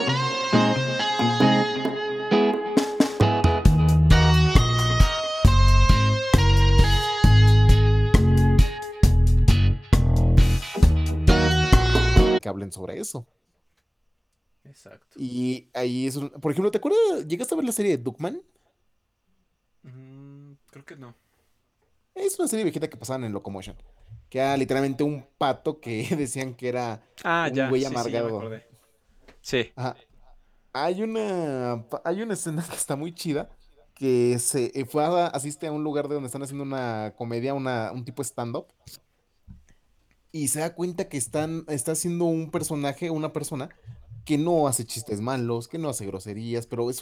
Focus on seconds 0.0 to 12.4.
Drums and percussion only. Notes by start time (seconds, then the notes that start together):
1.19 high bongo
1.40 high bongo, low bongo
1.85 high bongo
2.54 high bongo
2.77 snare
3.00 snare
3.20 mid tom, high bongo, low bongo
3.44 floor tom
3.65 kick, closed hi-hat
3.89 closed hi-hat
4.10 kick, closed hi-hat
4.34 closed hi-hat
4.55 kick, cross-stick, closed hi-hat
4.78 closed hi-hat, high bongo
5.00 kick, closed hi-hat, high bongo
5.45 kick, closed hi-hat, high bongo
5.68 closed hi-hat
5.89 kick, closed hi-hat
6.34 kick, cross-stick, closed hi-hat
6.57 closed hi-hat
6.78 kick, open hi-hat, high bongo, low bongo
7.03 closed hi-hat
7.24 kick, closed hi-hat
7.47 closed hi-hat
7.69 kick, closed hi-hat
8.14 kick, cross-stick, closed hi-hat
8.37 closed hi-hat, high bongo
8.59 kick, closed hi-hat, high bongo
8.82 closed hi-hat
9.03 kick, closed hi-hat, high bongo
9.27 closed hi-hat
9.48 kick, closed hi-hat
9.93 kick, cross-stick, closed hi-hat
10.16 closed hi-hat
10.37 kick, open hi-hat, high bongo, low bongo
10.83 kick, closed hi-hat
11.06 closed hi-hat
11.27 kick, closed hi-hat
11.51 closed hi-hat
11.73 kick, cross-stick, closed hi-hat
11.95 closed hi-hat, high bongo
12.16 kick, closed hi-hat, high bongo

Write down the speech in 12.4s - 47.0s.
que hablen sobre eso. Exacto. Y ahí es, por ejemplo, ¿te acuerdas? ¿Llegaste a ver la serie de Duckman? Mm, creo que no. Es una serie viejita que pasaban en Locomotion que era literalmente un pato que decían que era ah, un güey amargado. Sí, Hay una hay una escena que está muy chida que se eh, fue a, asiste a un lugar de donde están haciendo una comedia, una, un tipo stand-up. Y se da cuenta que están, está haciendo un personaje, una persona que no hace chistes malos, que no hace groserías, pero es